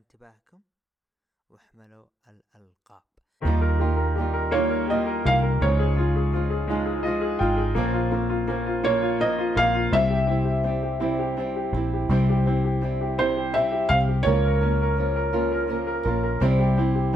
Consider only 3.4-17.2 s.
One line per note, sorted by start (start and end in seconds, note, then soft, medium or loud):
3.41 5.21 D#2 loud
3.41 5.56 D#3 medium
3.41 3.81 D#3 medium
3.46 3.82 G3 medium
3.46 3.82 A#3 medium
3.46 3.82 D#4 loud
3.46 3.80 F4 medium
3.61 3.95 A#4 medium
3.79 4.18 D#4 medium
3.79 4.17 F4 medium
3.79 4.14 G4 medium
3.84 4.17 A#3 soft
3.97 4.32 A#4 soft
4.15 4.53 G3 medium
4.15 4.54 A#3 medium
4.15 4.86 G4 medium
4.19 4.53 D#4 medium
4.19 4.53 F4 medium
4.33 4.68 A#4 medium
4.51 5.57 A#3 medium
4.51 4.89 A#3 medium
4.51 4.90 D#4 medium
4.51 4.90 F4 medium
4.51 4.86 C#5 medium
4.56 4.91 D#3 medium
4.56 4.88 G3 medium
4.70 5.05 A#4 medium
4.87 5.25 G3 medium
4.87 5.26 A#3 medium
4.87 5.26 D#4 medium
4.87 5.23 G4 medium
4.87 5.23 D#5 medium
4.92 5.24 F4 medium
5.06 5.41 A#4 medium
5.24 5.59 C2 medium
5.24 5.62 D#4 medium
5.24 5.61 F4 medium
5.24 5.60 G4 soft
5.24 5.34 F5 medium
5.29 5.62 A#3 soft
5.43 5.61 A#4 medium
5.61 7.37 C#2 medium
5.61 7.72 C#3 medium
5.61 5.97 C#3 medium
5.61 5.98 F3 medium
5.61 5.98 G#3 medium
5.61 5.98 D#4 medium
5.61 5.97 F4 medium
5.61 7.37 C#5 medium
5.79 6.14 G#4 medium
5.96 6.34 D#4 soft
5.96 6.32 F4 medium
5.96 6.34 F4 medium
6.01 6.33 G#3 soft
6.16 6.48 G#4 medium
6.32 6.69 F3 medium
6.32 6.69 G#3 soft
6.32 6.69 D#4 medium
6.32 7.01 F4 medium
6.32 6.68 F4 medium
6.50 6.84 G#4 medium
6.67 7.03 F3 medium
6.67 7.72 G#3 medium
6.67 7.05 G#3 medium
6.67 7.05 D#4 medium
6.67 7.05 F4 medium
6.72 7.06 C#3 medium
6.86 7.20 G#4 medium
7.03 7.40 F3 medium
7.03 7.41 G#3 medium
7.03 7.41 D#4 medium
7.03 7.38 F4 soft
7.03 7.37 D#5 medium
7.08 7.39 F4 medium
7.21 7.55 G#4 medium
7.39 7.74 G#1 medium
7.39 7.77 D#4 medium
7.39 7.75 F4 medium
7.39 7.76 F4 medium
7.39 7.73 G5 medium
7.44 7.77 G#3 medium
7.57 7.75 G#4 medium
7.75 9.52 A#1 loud
7.75 8.12 A#2 medium
7.75 8.12 F3 medium
7.75 8.10 A#3 medium
7.75 8.12 C4 loud
7.75 8.13 C#4 medium
7.75 8.10 F4 loud
7.93 8.28 F4 medium
8.11 8.46 A#3 medium
8.11 8.49 C4 medium
8.11 8.48 C#4 soft
8.11 8.48 F4 medium
8.29 8.65 F4 medium
8.47 8.84 F3 medium
8.47 8.82 A#3 medium
8.47 8.85 C4 medium
8.47 8.84 C#4 medium
8.47 8.82 F4 medium
8.66 9.01 F4 medium
8.83 9.21 A#2 medium
8.83 9.19 F3 medium
8.83 9.18 A#3 medium
8.83 9.20 C#4 medium
8.83 9.20 F4 medium
8.83 9.18 C#5 medium
9.02 9.37 F4 medium
9.20 9.56 F3 medium
9.20 9.54 A#3 medium
9.20 9.56 C4 medium
9.20 9.57 C#4 medium
9.20 9.54 F4 medium
9.20 9.58 D#5 medium
9.38 9.73 F4 medium
9.55 9.90 A#1 medium
9.55 9.91 A#3 medium
9.55 9.92 C4 medium
9.55 9.93 C#4 medium
9.55 9.92 F4 medium
9.55 9.94 F5 loud
9.74 9.92 F4 medium
9.92 11.69 C2 loud
9.92 10.28 C3 medium
9.92 10.29 G3 medium
9.92 10.25 C4 medium
9.92 10.29 C4 medium
9.92 10.28 E4 medium
9.92 10.26 G4 loud
9.92 11.70 E5 medium
10.10 10.43 G4 medium
10.27 10.63 C4 medium
10.27 10.65 E4 soft
10.27 10.64 G4 medium
10.31 10.64 C4 soft
10.45 10.81 G4 soft
10.63 11.00 G3 medium
10.63 10.99 C4 soft
10.63 11.00 C4 medium
10.63 11.00 E4 medium
10.63 10.99 G4 medium
10.83 11.17 G4 soft
11.00 11.38 C3 medium
11.00 11.36 G3 medium
11.00 11.36 C4 medium
11.00 11.37 C4 medium
11.00 11.37 E4 medium
11.00 11.37 G4 medium
11.19 11.54 G4 medium
11.37 11.73 G3 medium
11.37 11.72 C4 medium
11.37 11.74 C4 medium
11.37 11.74 E4 medium
11.37 11.72 G4 medium
11.56 11.92 G4 medium
11.73 12.07 A#1 loud
11.73 12.10 C4 soft
11.73 12.10 E4 medium
11.73 12.10 G4 medium
11.77 12.09 C4 medium
11.93 12.28 G4 soft
12.09 13.86 C2 loud
12.09 12.46 C3 medium
12.09 12.46 G3 medium
12.09 12.46 C4 medium
12.09 12.45 C4 medium
12.09 12.46 E4 medium
12.09 12.45 G4 medium
12.30 12.63 G4 medium
12.46 12.80 C4 medium
12.46 12.81 C4 soft
12.46 12.82 E4 medium
12.46 12.82 G4 medium
12.64 12.99 G4 soft
12.81 13.18 G3 medium
12.81 13.17 C4 soft
12.81 13.18 C4 medium
12.81 13.18 E4 medium
12.81 13.17 G4 medium
13.01 13.35 G4 medium
13.18 13.56 C3 medium
13.18 13.53 G3 medium
13.18 13.53 C4 medium
13.18 13.54 C4 medium
13.18 13.55 E4 medium
13.18 13.54 G4 medium
13.18 13.52 C5 medium
13.36 13.70 G4 medium
13.54 13.90 G3 medium
13.54 13.89 C4 medium
13.54 13.90 C4 medium
13.54 13.91 E4 medium
13.54 13.88 G4 medium
13.54 13.87 E5 medium
13.72 14.07 G4 medium
13.89 14.24 C2 medium
13.89 14.25 C4 medium
13.89 14.26 C4 medium
13.89 14.26 G4 medium
13.89 13.97 F5 medium
14.08 14.26 G4 medium
14.23 16.01 C#2 loud
14.23 14.61 C#3 medium
14.23 14.61 F3 medium
14.23 14.62 A#3 medium
14.23 14.61 F4 medium
14.23 16.00 C#5 medium
14.27 14.61 C#4 medium
14.27 14.60 A#4 medium
14.45 14.80 A#4 medium
14.61 14.97 A#3 soft
14.61 14.97 C#4 medium
14.61 14.98 F4 medium
14.61 14.97 A#4 medium
14.82 15.14 A#4 medium
14.97 15.33 F3 medium
14.97 15.33 A#3 medium
14.97 15.32 C#4 medium
14.97 15.32 F4 medium
14.97 15.32 A#4 medium
15.16 15.50 A#4 medium
15.33 15.70 C#3 medium
15.33 15.67 F3 medium
15.33 15.68 A#3 medium
15.33 15.67 C#4 medium
15.33 15.69 F4 medium
15.33 15.69 A#4 medium
15.52 15.85 A#4 medium
15.68 16.04 F3 medium
15.68 16.05 A#3 medium
15.68 16.04 C#4 medium
15.68 16.06 F4 medium
15.68 16.03 A#4 medium
15.87 16.22 A#4 medium
16.05 16.39 A#1 medium
16.05 16.41 A#3 medium
16.05 16.40 C#4 medium
16.05 16.42 F4 medium
16.05 16.41 A#4 medium
16.23 16.41 A#4 medium
16.40 17.16 C2 loud
16.40 16.77 C3 medium
16.40 16.77 G3 loud
16.40 16.76 C4 medium
16.40 16.77 C4 loud
16.40 16.77 E4 medium
16.40 16.76 G4 loud
16.59 16.94 G4 medium
16.77 17.12 C4 medium
16.77 17.13 C4 medium
16.77 17.14 E4 medium
16.77 17.13 G4 medium
16.95 17.16 G4 medium
17.13 17.16 G3 medium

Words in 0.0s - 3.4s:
انتباهكم. واحملوا الألقاب.